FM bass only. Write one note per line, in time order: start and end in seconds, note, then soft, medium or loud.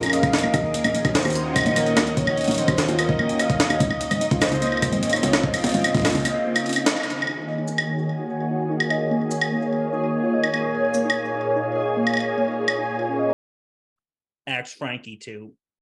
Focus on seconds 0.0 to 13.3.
0.00 0.35 F2 medium
0.33 0.42 G#1 medium
0.44 0.52 A#1 medium
0.54 0.82 D#2 loud
0.84 0.93 A#1 loud
1.05 1.22 D#2 medium
1.25 1.63 D#2 loud
1.66 1.94 A#1 loud
1.97 2.45 D#2 medium
2.48 2.56 A#1 loud
2.68 2.85 D#2 medium
2.88 3.27 D#2 loud
3.70 3.79 D#2 medium
3.80 4.08 C#2 loud
4.11 4.19 G#1 loud
4.31 4.48 C#2 medium
4.52 4.90 C#2 loud
4.92 5.21 G#1 loud
5.23 5.71 C#2 medium
5.74 5.83 G#1 loud
5.95 6.12 C#2 medium
6.15 6.25 C#2 loud